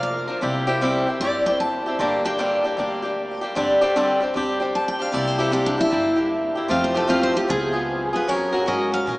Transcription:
Already playing: F1 F3 A#3 D4 A#4
0.03 F5
0.27 F3 A#3 D4 A#4
0.41 C2 C3 G3 C4 E4 G4
0.67 C3 G3 C4 E4 G4
0.81 C3 G3 C4 E4 G4
1.06 C4 E4 G4
1.20 G1 G3 C4 E4 G4 D5
1.46 C4 E4 G4 G5
1.60 A5
1.86 C4 E4 G4
1.99 G1 G2 D3 G3 A#3 D4 G4
2.25 G2 D3 G3 A#3 D4 G4 G5
2.38 G2 D3 G3 A#3 D4 G4
2.64 G3 A#3 D4 G4
2.77 D2 G3 A#3 D4 G4
3.02 G3 A#3 D4 G4
3.41 G3 A#3 D4 G4
3.55 G1 G2 D3 G3 C4 D4 G4
3.81 G2 D3 G3 C4 D4 G4
3.96 G2 D3 G3 C4 D4 G4
4.20 G3 C4 D4 G4
4.34 D2 G3 C4 D4 G4
4.60 G3 C4 D4 G4
4.75 A5
4.88 G5
4.99 G3 C4 D4 G4 F5
5.12 C2 C3 G3 A#3 E4 G4 D5
5.27 C5
5.38 C3 G3 A#3 E4 G4 A4
5.51 C3 G3 A#3 E4 G4
5.66 D4
5.77 A#3 E4 G4
5.90 G1 G3 A#3 E4 G4
6.16 A#3 E4 G4
6.55 A#3 E4 G4
6.68 F2 F3 A3 C4 F4 G4 F5
6.84 C5
6.94 F3 A3 C4 F4 G4 A4
7.07 F3 A3 C4 F4 G4 F5
7.23 C5
7.33 C4 F4 G4
7.47 C#2 F3 B3 F4 G#4
7.72 B3 F4 G#4
8.13 B3 F4 G#4 B4
8.27 F#2 F#3 C#4 F#4 A#4 C#5
8.52 F#3 C#4 F#4 A#4
8.66 G#2 F#3 C#4 F#4 A#4 D#5
8.92 C#4 F#4 A#4 F5
9.06 A#2 F#3 C#4 F#4 A#4

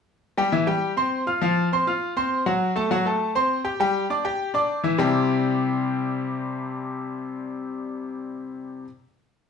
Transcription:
0.38 G3 G4 G5
0.52 E3 E4 E5
0.67 G3 G4 G5
0.97 C4 C5 C6
1.27 F4 F5 F6
1.42 F3 F4 F5
1.72 C4 C5 C6
1.87 F4 F5 F6
2.17 C4 C5 C6
2.46 F#3 F#4 F#5
2.76 A3 A4 A5
2.91 F#3 F#4 F#5
3.06 A3 A4 A5
3.35 C4 C5 C6
3.64 G4 G5 G6
3.80 G3 G4 G5
4.10 D4 D5 D6
4.25 G4 G5 G6
4.54 D4 D5 D6
4.84 E3 E4 E5
4.98 C3 G3 C4 D4 E4 G4

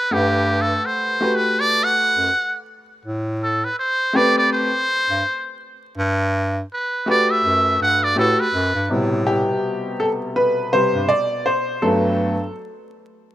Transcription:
Already playing: B4
0.11 G2 A3 G4 B4 F#5
0.61 A4
0.86 C5
1.21 A3 F#4 G4 B4
1.35 B4
1.60 D5
1.84 F#5
2.17 F#2
3.05 A2
3.43 A4
3.64 B4
3.79 C5
4.13 A3 C4 G4 B4 D5
4.38 D5
4.53 C5
5.09 G2
5.98 G2
6.73 B4
7.06 A3 F#4 G4 B4 D5
7.30 E5
7.44 F#2
7.80 G2 F#5
8.03 D5
8.16 A2 A3 F#4 G4 A4 B4
8.40 B4
8.54 F#2
8.75 G2
8.90 A2 B2 C3 G3
9.27 G4
10.00 A4
10.36 B4
10.73 C3 G3 B4 C5
10.94 G2
11.09 D5
11.46 C5
11.82 G2 F#3 A3 B3 A4

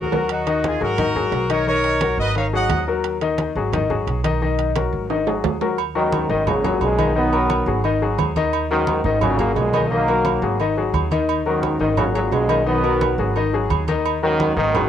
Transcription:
Already playing: D#2 F#4 A#4
0.12 F#3 F#4 A#4, high conga, low timbale
0.29 D#4 F#4, high conga, high timbale
0.47 D#3 D#4 D#5, high conga, high timbale
0.64 F4 G#4, high conga, high timbale
0.81 G#1 F#3 F#4 G#4 A#4, high conga
0.98 D#3 D#4 D#5, high conga, low conga, high timbale
1.16 F#3 F#4 G#4, high conga, low conga
1.32 B1, high conga, high timbale, low timbale
1.50 D#3 D#4 A#4 C#5 D#5, high timbale
1.67 D#3 D#4 A#4 C#5 D#5, high conga
1.84 high conga, high timbale
2.01 F#3 F#4 A#4, high conga, high timbale
2.18 G#1 B4 D#5, high conga
2.35 D#3 D#4 C#5 D#5 F5, high conga, high timbale
2.53 F#3 F#4 G#4 D#5 F#5, high conga
2.69 D#2, high conga, high timbale, low timbale
2.88 F#3 F#4 A#4
3.04 high conga, high timbale
3.21 D#3 D#4 D#5, high conga, high timbale
3.38 high conga, high timbale
3.55 G#1 F#3 F#4 G#4, high conga
3.73 D#3 D#4 D#5, high conga, low conga, high timbale
3.90 F#3 F#4 G#4, high conga, low conga
4.07 B1, high conga, high timbale
4.24 D#3 D#4 D#5, high conga, high timbale
4.41 D#3 D#4 D#5, high conga
4.59 high conga, high timbale
4.75 F#3 F#4 A#4, high conga, high timbale
4.92 G#1, high conga
5.10 D#3 D#4 D#5, high conga, high timbale
5.27 F#3 F#4 G#4, high conga, low timbale
5.44 D#2, high conga, low timbale
5.61 F#3 F#4 A#4, low timbale
5.78 high conga, low agogo
5.95 F#2 G#2 D#3 F#3 F#4 A#4, high conga
6.12 high conga, low agogo
6.29 G#1 D#3 D#4 D#5, high conga
6.47 F#2 A#2 C#3 F#3 F#4 G#4, high conga, low conga, low agogo
6.64 F#3 F#4 G#4, high conga, low conga, low agogo
6.81 B1 B2 C#3 G#3, high conga, low agogo
6.98 D#3 D#4 D#5, high conga, low agogo
7.15 D#3 F#3 B3 D#4 D#5, high conga
7.33 F#3 F#4 A#4, high conga, low agogo
7.50 high conga, low agogo
7.66 G#1 F#3 F#4 G#4, high conga
7.84 D#3 D#4 D#5, high conga, low agogo
8.02 F#3 F#4 G#4, high conga
8.18 D#2, high conga, low timbale, low agogo
8.36 D#3 D#4 D#5, high conga, low agogo
8.53 high conga, low agogo
8.71 F#2 G#2 D#3 F#3 F#4 A#4, high conga
8.87 high conga, low agogo
9.04 G#1 D#3 D#4 D#5, high conga
9.21 F#2 A#2 C#3 F#3 F#4 G#4, high conga, low conga, low agogo
9.38 F#3 A#3 F#4 G#4, high conga, low conga, low agogo
9.56 B1 B2 C#3 G#3, high conga, low timbale, low agogo
9.73 D#3 D#4 D#5, high conga, low agogo
9.90 D#3 F#3 A#3 D#4 D#5, high conga
10.08 F#3 F#4 A#4, high conga, low agogo
10.25 high conga, low agogo
10.42 G#1 F#3 F#4 G#4, high conga
10.59 D#3 D#4 D#5, high conga, low agogo
10.77 F#3 F#4 G#4, high conga
10.93 D#2, high conga, low agogo
11.11 D#3 D#4 D#5, high conga, low agogo
11.29 high conga, low agogo
11.46 F#2 G#2 D#3 F#3 F#4 A#4, high conga
11.63 high conga, low agogo
11.80 G#1 D#3 D#4 D#5, high conga
11.97 F#2 A#2 C#3 F#3 F#4 G#4, high conga, low conga, low agogo
12.15 F#3 F#4 G#4, high conga, low agogo
12.32 B1 B2 C#3 G#3, high conga, low timbale, low agogo
12.49 D#3 D#4 D#5, low agogo
12.66 D#3 F#3 B3 D#4 D#5, high conga
12.84 F#3 F#4 A#4, high conga, low agogo
13.01 high conga, low agogo
13.18 G#1 F#3 F#4 G#4, high conga
13.36 D#3 D#4 D#5, high conga, low agogo
13.53 F#3 F#4 G#4, high conga
13.70 D#2, high conga, low agogo
13.87 D#3 D#4 D#5, high conga, low agogo
14.05 high conga, low agogo
14.22 F#2 G#2 D#3 F#3 F#4 A#4, high conga
14.39 high conga, low agogo
14.56 G#1 F#2 B2 D#3 D#4 D#5, high conga
14.74 F#3 F#4 G#4, high conga, low conga, low agogo

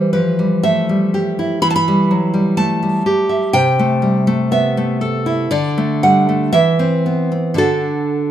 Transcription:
Already playing: E3 G3 C5
0.13 F3 B4
0.39 G3
0.63 A3 E5
0.89 G3
1.14 G4
1.39 E4
1.62 E3 B5
1.70 A5
1.76 B5
1.88 G3
2.11 F#3
2.34 G3
2.57 A3 A5
2.83 G3
3.06 G4
3.29 E5
3.53 C3 G5
3.79 A3
4.02 G3
4.27 A3
4.51 B3 E5
4.77 A3
5.01 A4
5.26 E4
5.51 D3 D5
5.78 A3
6.03 G3 F#5
6.29 A3
6.53 E3 E5
6.79 C4
7.06 B3
7.32 C4
7.54 D3 D4 F#4
7.58 A4

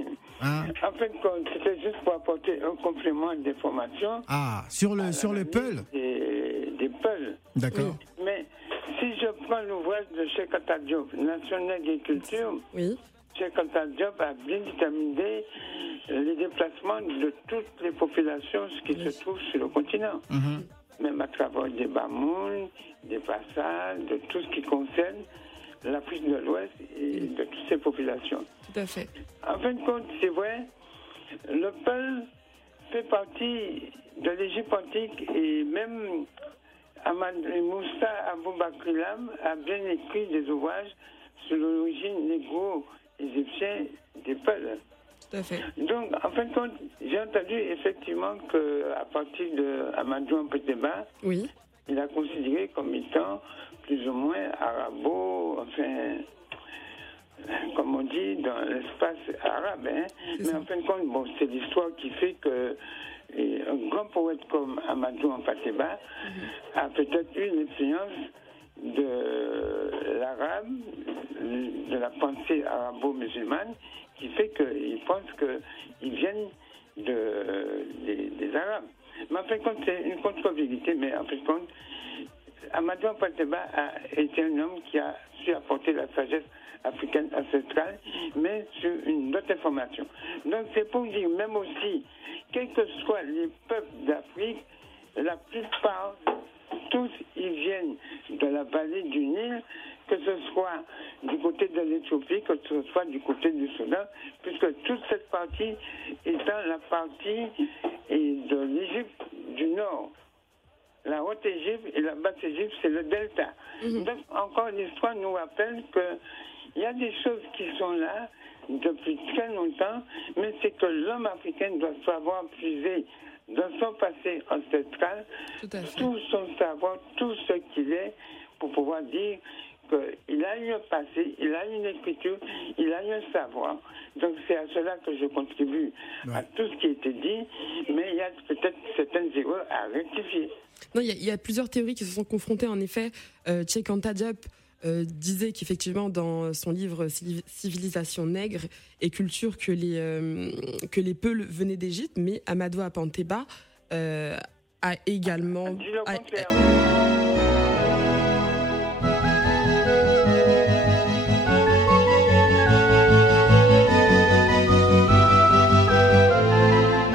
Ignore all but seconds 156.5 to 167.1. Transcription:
Already playing: E4 E5
156.53 C#2 C#3 F#3 A#3 A#4
156.65 C#4
156.76 E4
156.85 F#4
156.94 E4
157.05 C#4
157.16 A#3
157.27 C#4
157.35 B1 B2 A3 B3 D#4 A4 D#5
157.46 D#4
157.57 F#4
157.67 A4
157.76 E1 E2 E3 G#3 E4 G#4 E5
157.89 B3
157.99 E4
158.09 G#4
158.20 E4
158.32 B3
158.41 G#3
158.52 B3
158.62 E4
158.72 G#4
158.83 E4
158.93 B3
159.02 E1 E2 B3 G#4 E5
159.22 E1 E2 B3 G#4 E5 G#5
159.44 E1 E2 B3 G#4 E5 A5
159.64 E1 E2 B3 G#4 E5 G#5
159.84 E1 E2 B3 G#4 B4 E5 F#5
160.04 E1 E2 B3 G#4 E5
160.17 E5
160.25 G#1 G#2 B3 G#4 B4 D#5 E5
160.45 G#1 G#2 B3 G#4 E5
160.65 G#1 G#2 B3 G#4 E5
160.85 G#1 G#2 B3 G#4 E5
161.06 G#1 G#2 B3 G#4 E5
161.27 G#1 G#2 B3 G#4 E5
161.46 F#1 F#2 C#4 A4 C#5 F#5
161.66 F#1 F#2 C#4 A4 C#5 A5
161.87 F#1 F#2 C#4 A4 B4 C#5 C#6
162.07 F#1 F#2 C#4 A4 C#5 B5
162.27 F#1 F#2 C#4 A4 C#5 A5
162.47 F#1 F#2 C#4 A4 C#5
162.58 G#5
162.66 A1 A2 C#4 A4 C#5 F#5
162.88 A1 A2 C#4 A4 C#5
163.08 A1 A2 C#4 A4 C#5
163.28 A1 A2 C#4 A4 C#5
163.47 A1 A2 C#4 A4 B4 C#5
163.68 A1 A2 C#4 A4 C#5
163.87 F#1 F#2 B3 A4 B4 D#5 A5
164.07 F#1 F#2 B3 B4 D#5
164.28 F#1 F#2 B3 F#4 B4 D#5
164.48 F#1 F#2 B3 B4 D#5 B5
164.68 F#1 F#2 B3 B4 D#5 D#6
164.89 F#1 F#2 B3 B4 D#5
165.08 G1 G2 B3 E4 G4 E5 E6
165.28 G1 G2 B3 G4 E5
165.49 G1 G2 B3 G4 E5
165.69 G1 G2 B3 G4 E5
165.89 G1 G2 B3 G4 B4 E5 G5
166.09 G1 G2 B3 G4 E5
166.29 A1 A2 C4 F4 A4 C5 F5
166.51 A5
166.71 B5
166.92 A5

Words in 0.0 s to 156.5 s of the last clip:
Hein En fait, quand- c'était juste pour apporter un complément d'information. ah, sur le, sur le mamie Peul Des, des Peuls. D'accord. Mais si je prends l'ouvrage de Cheikh Diop, Nation d'agriculture, Oui. Cheikh Diop a bien déterminé les déplacements de toutes les populations qui se trouvent sur le continent. Mhm. Même à travers des Bamoun, des Passades, de tout ce qui concerne l'Afrique de l'Ouest et de toutes ces populations. Tout à fait. En fin de compte, c'est vrai, le Peul fait partie de l'Égypte antique et même Ahmad Moussa Aboubakrilam a bien écrit des ouvrages sur l'origine négro-égyptienne des Peuls. Tout à fait. Donc, en fin de compte, j'ai entendu effectivement qu'à partir de Amadou Mpeteba, Oui. Il a considéré comme étant plus ou moins arabo, enfin, comme on dit, dans l'espace arabe. hein. Mais ça. en fin de compte, bon, c'est l'histoire qui fait que et un grand poète comme Amadou Mpateba Mhm. a peut-être eu une influence de l'arabe, de la pensée arabo-musulmane, qui fait qu'il pense qu'ils viennent de, des, des Arabes. Mais en fin de compte, c'est une contre-vérité, mais en fin de compte, Amadou Pateba a été un homme qui a su apporter la sagesse africaine ancestrale, mais sur une autre information. Donc c'est pour dire, même aussi, quels que soient les peuples d'Afrique, la plupart, tous, ils viennent de la vallée du Nil, que ce soit du côté de l'Éthiopie, que ce soit du côté du Soudan, puisque toute cette partie étant la partie de l'Égypte du Nord. La haute Égypte et la basse Égypte, c'est le delta. Donc, encore l'histoire nous rappelle que il y a des choses qui sont là depuis très longtemps, mais c'est que l'homme africain doit savoir puiser dans son passé ancestral Tout à fait. tout son savoir, tout ce qu'il est, pour pouvoir dire qu'il a eu un passé, il a eu une écriture, il a eu un savoir. Donc c'est à cela que je contribue à tout ce qui a été dit, mais il y a peut-être certaines erreurs à rectifier. Non, il y, a- il y a plusieurs théories qui se sont confrontées. En effet, euh, Cheikh Diop euh, disait qu'effectivement, dans son livre Civil- Civilisation nègre et culture, que les, euh, que les Peuls venaient d'Égypte, mais Amadou Apanteba euh, a également, Dis le a contraire.